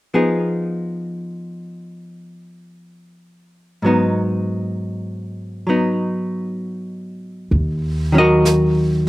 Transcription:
0.14 3.82 F3 soft
0.14 3.82 B3 soft
0.14 3.83 D#4 soft
0.14 3.83 G#4 soft
3.82 7.52 G#2 soft
3.82 5.66 F#3 soft
3.82 5.68 B3 soft
3.87 5.69 D#4 soft
5.67 7.52 F#3 soft
5.67 7.53 B3 soft
5.67 7.54 D#4 soft
7.51 9.09 D#2 medium
7.51 brush sweep soft
8.12 9.09 D#3 soft
8.12 9.09 F#3 soft
8.12 8.19 C#4 soft
8.18 9.09 F#4 soft
8.18 9.09 A#4 soft
8.18 9.09 D#5 medium
8.45 brush sweep soft
8.45 snare soft
8.45 hi-hat pedal soft

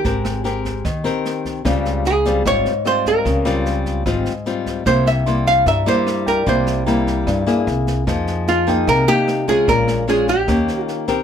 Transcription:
0.00 0.42 G4 medium
0.05 0.81 G#1 loud
0.05 0.83 G#3 medium
0.05 0.41 C4 medium
0.05 0.42 G4 medium
0.05 0.42 A#4 medium
0.05 kick medium
0.05 snare soft
0.25 cross-stick medium
0.25 snare soft
0.44 0.84 C4 medium
0.44 0.85 G4 medium
0.44 0.85 A#4 medium
0.44 snare soft
0.65 kick soft
0.65 snare soft
0.85 1.03 D#2 medium
0.85 1.63 D#3 medium
0.85 kick medium
0.85 cross-stick medium
0.85 snare soft
1.04 1.61 C4 medium
1.04 1.62 G4 medium
1.04 1.62 A#4 medium
1.04 snare soft
1.25 snare soft
1.45 kick soft
1.45 snare soft
1.65 2.41 C#2 loud
1.65 2.43 C#3 medium
1.65 2.05 G3 medium
1.65 2.05 C4 medium
1.65 2.05 F4 medium
1.65 kick medium
1.65 cross-stick medium
1.65 snare soft
1.85 snare soft
2.05 2.43 G#4 medium
2.05 snare soft
2.25 2.42 G3 medium
2.25 2.42 C4 medium
2.25 2.43 F4 medium
2.25 kick soft
2.25 snare soft
2.46 2.64 G#1 medium
2.46 3.24 G#2 medium
2.46 2.71 G3 medium
2.46 2.71 C4 soft
2.46 2.72 F4 medium
2.46 2.87 C#5 loud
2.46 kick medium
2.46 cross-stick medium
2.46 snare soft
2.66 snare soft
2.85 3.42 G3 soft
2.85 3.42 C4 soft
2.85 3.43 F4 medium
2.85 3.05 C5 medium
2.85 cross-stick medium
2.85 snare soft
3.06 3.63 A#4 medium
3.06 kick soft
3.06 snare soft
3.25 4.02 C#2 loud
3.25 4.04 C#3 medium
3.25 kick medium
3.25 snare soft
3.45 4.02 G3 medium
3.45 4.02 C4 medium
3.45 4.03 F4 medium
3.45 cross-stick medium
3.45 snare soft
3.66 snare soft
3.86 kick soft
3.86 snare soft
4.06 4.25 G#1 medium
4.06 4.84 G#2 medium
4.06 4.32 G3 medium
4.06 4.32 C4 medium
4.06 4.32 F4 medium
4.06 kick medium
4.06 cross-stick medium
4.06 snare soft
4.26 snare soft
4.46 4.83 G3 soft
4.46 4.83 C4 soft
4.46 4.83 F4 soft
4.46 snare soft
4.66 kick soft
4.66 snare soft
4.86 5.62 C2 medium
4.86 5.64 C3 medium
4.86 5.23 G3 medium
4.86 5.23 A#3 medium
4.86 5.23 E4 medium
4.86 5.07 C5 medium
4.86 kick medium
4.86 cross-stick medium
4.86 snare soft
5.06 5.47 E5 medium
5.06 snare soft
5.26 5.83 G3 medium
5.26 5.83 A#3 medium
5.26 5.84 E4 medium
5.26 6.10 C6 soft
5.26 snare soft
5.46 5.68 F5 loud
5.46 kick soft
5.46 snare soft
5.66 6.45 G2 medium
5.66 5.85 G2 medium
5.66 5.88 E5 loud
5.66 6.51 A#5 soft
5.66 kick medium
5.66 cross-stick medium
5.66 snare soft
5.86 6.43 G3 medium
5.86 6.43 A#3 medium
5.86 6.44 E4 medium
5.86 6.28 C5 medium
5.86 snare soft
6.07 cross-stick medium
6.07 snare soft
6.26 6.46 A#4 medium
6.26 7.10 G5 medium
6.26 kick soft
6.26 snare soft
6.46 7.23 C2 loud
6.46 7.25 C3 medium
6.46 6.83 G3 medium
6.46 6.83 A#3 medium
6.46 6.84 E4 medium
6.46 7.24 C5 medium
6.46 kick medium
6.46 snare soft
6.67 cross-stick medium
6.67 snare soft
6.86 7.44 G3 medium
6.86 7.44 A#3 medium
6.86 7.44 E4 medium
6.86 7.71 A#5 soft
6.86 snare soft
7.07 kick soft
7.07 snare soft
7.27 7.65 G2 medium
7.27 7.46 G2 medium
7.27 kick medium
7.27 cross-stick medium
7.27 snare soft
7.46 8.04 A#3 medium
7.46 8.04 E4 medium
7.46 8.04 G#4 medium
7.46 snare soft
7.67 8.04 C2 loud
7.67 snare soft
7.87 kick soft
7.87 snare soft
8.07 8.83 F2 loud
8.07 8.85 F3 medium
8.07 8.64 A#3 medium
8.07 8.64 D#4 medium
8.07 8.65 G#4 medium
8.07 kick medium
8.07 cross-stick medium
8.07 snare soft
8.27 snare soft
8.47 8.85 F4 medium
8.47 snare soft
8.67 9.04 A#3 medium
8.67 9.04 D#4 medium
8.67 9.04 G#4 medium
8.67 9.51 G5 medium
8.67 kick soft
8.67 snare soft
8.87 9.06 C2 medium
8.87 9.66 C3 medium
8.87 9.09 A#4 loud
8.87 kick medium
8.87 cross-stick medium
8.87 snare soft
9.08 9.44 A#3 medium
9.08 9.45 D#4 medium
9.08 9.49 G4 loud
9.08 snare soft
9.28 cross-stick medium
9.28 snare soft
9.48 10.05 G#3 medium
9.48 10.05 C#4 medium
9.48 10.05 F4 medium
9.48 9.69 G#4 medium
9.48 kick soft
9.48 snare soft
9.67 10.44 A#1 loud
9.67 10.46 A#2 medium
9.67 10.06 A#4 medium
9.67 kick medium
9.67 snare soft
9.88 cross-stick medium
9.88 snare soft
10.08 10.33 G#3 medium
10.08 10.34 C#4 medium
10.08 10.34 F4 medium
10.08 10.29 G#4 medium
10.08 snare soft
10.28 10.84 G4 medium
10.28 kick soft
10.28 snare soft
10.47 10.67 D#2 medium
10.47 11.24 D#3 medium
10.47 11.05 A#3 medium
10.47 11.05 C#4 medium
10.47 11.05 G4 medium
10.47 11.24 G5 soft
10.47 kick medium
10.47 cross-stick medium
10.47 snare soft
10.68 snare soft
10.84 11.05 F4 medium
10.84 snare soft
11.08 11.24 C4 medium
11.08 11.24 G4 medium
11.08 11.24 A#4 medium
11.08 kick soft
11.08 snare soft

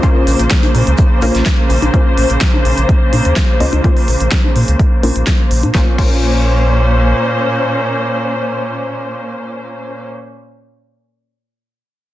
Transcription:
0.00 5.71 C#3 medium
0.00 5.71 A#3 medium
0.00 1.20 A#3 medium
0.00 1.20 C#4 medium
0.00 1.20 F4 medium
0.00 5.71 C5 medium
0.00 1.20 C5 loud
0.00 kick loud
0.00 closed hi-hat medium
0.00 shaker medium
0.27 0.35 A#1 medium
0.27 open hi-hat loud
0.27 shaker medium
0.40 0.47 A#1 medium
0.40 closed hi-hat medium
0.51 kick loud
0.51 snare loud
0.51 closed hi-hat medium
0.51 shaker medium
0.63 closed hi-hat soft
0.63 high conga medium
0.75 0.83 A#2 loud
0.75 open hi-hat loud
0.75 shaker medium
0.87 0.95 C#2 medium
0.87 closed hi-hat medium
0.98 kick loud
0.98 closed hi-hat medium
0.98 shaker medium
1.22 1.30 A#1 medium
1.22 1.91 A#3 medium
1.22 1.91 C#4 medium
1.22 1.91 F4 medium
1.22 1.91 A#4 medium
1.22 open hi-hat loud
1.22 high conga medium
1.22 shaker medium
1.35 1.42 A#1 medium
1.35 snare soft
1.35 closed hi-hat medium
1.46 kick loud
1.46 snare loud
1.46 closed hi-hat soft
1.46 shaker medium
1.70 1.78 A#1 medium
1.70 open hi-hat loud
1.70 shaker medium
1.82 1.90 A#1 medium
1.82 closed hi-hat medium
1.82 high conga medium
1.94 3.58 A#3 medium
1.94 3.58 C#4 medium
1.94 3.58 F4 medium
1.94 3.58 C5 medium
1.94 kick loud
1.94 closed hi-hat soft
2.18 2.26 A#1 medium
2.18 open hi-hat loud
2.30 2.37 A#1 medium
2.30 closed hi-hat medium
2.41 kick loud
2.41 snare loud
2.41 closed hi-hat soft
2.54 high conga medium
2.65 2.73 A#1 medium
2.65 open hi-hat loud
2.78 2.85 A#1 medium
2.78 closed hi-hat medium
2.89 kick loud
2.89 closed hi-hat soft
3.13 3.21 A#2 medium
3.13 open hi-hat loud
3.13 high conga medium
3.25 3.33 D#2 medium
3.25 closed hi-hat medium
3.36 kick loud
3.36 snare loud
3.36 closed hi-hat soft
3.60 3.68 C#2 medium
3.60 3.81 A#3 medium
3.60 3.81 C#4 medium
3.60 3.81 F4 medium
3.60 3.81 D#5 medium
3.60 open hi-hat loud
3.73 3.80 C#2 medium
3.73 closed hi-hat medium
3.73 high conga medium
3.84 5.00 A#3 medium
3.84 5.00 C#4 medium
3.84 5.00 F4 medium
3.84 5.00 C5 medium
3.84 kick loud
3.84 closed hi-hat soft
3.97 open hi-hat medium
4.08 4.16 A#1 medium
4.08 open hi-hat loud
4.20 4.28 A#1 medium
4.20 closed hi-hat medium
4.32 kick loud
4.32 snare loud
4.32 closed hi-hat soft
4.44 high conga medium
4.56 4.64 A#2 medium
4.56 open hi-hat loud
4.68 4.75 C#2 medium
4.68 closed hi-hat medium
4.79 kick loud
4.79 closed hi-hat soft
5.03 5.11 A#1 medium
5.03 5.72 A#3 medium
5.03 5.72 C#4 medium
5.03 5.72 F4 medium
5.03 5.72 A#4 medium
5.03 open hi-hat loud
5.03 high conga medium
5.16 5.23 A#1 medium
5.16 closed hi-hat medium
5.27 kick loud
5.27 snare loud
5.27 closed hi-hat soft
5.51 5.65 A#1 medium
5.51 open hi-hat loud
5.63 5.71 A#2 medium
5.63 closed hi-hat medium
5.63 high conga medium
5.75 5.88 A#1 medium
5.75 10.05 A#2 medium
5.75 5.88 A#3 medium
5.75 10.06 A#3 medium
5.75 5.88 C#4 medium
5.75 10.05 C#4 medium
5.75 5.88 F4 medium
5.75 5.88 C5 medium
5.75 10.05 C5 medium
5.75 kick loud
5.75 snare medium
5.98 7.14 A#1 medium
5.98 10.29 A#3 medium
5.98 10.29 C#4 medium
5.98 10.29 F4 medium
5.98 10.29 C5 medium
5.98 kick loud
5.98 crash medium

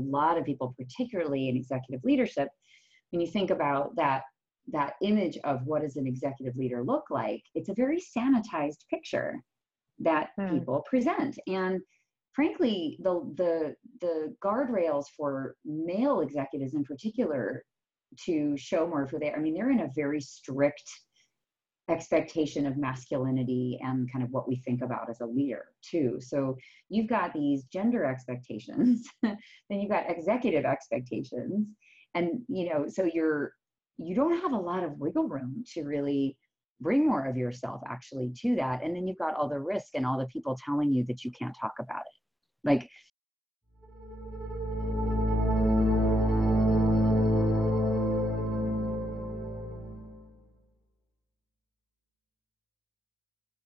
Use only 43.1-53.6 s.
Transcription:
43.61 51.59 A1 medium
43.61 51.58 A2 medium
43.61 47.56 A3 medium
43.61 51.51 A4 medium
44.44 47.55 E4 medium
45.39 51.49 C5 medium
47.52 51.47 G3 medium
49.20 51.48 D#4 medium

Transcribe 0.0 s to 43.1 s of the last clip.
lot of people particularly in executive leadership when you think about that that image of what does an executive leader look like it's a very sanitized picture that hmm. people present. And frankly the the the guardrails for male executives in particular to show more who they i mean they're in a very strict expectation of masculinity and kind of what we think about as a leader too. So you've got these gender expectations then you've got executive expectations and you know so you're you don't have a lot of wiggle room to really bring more of yourself actually to that and then you've got all the risk and all the people telling you that you can't talk about it like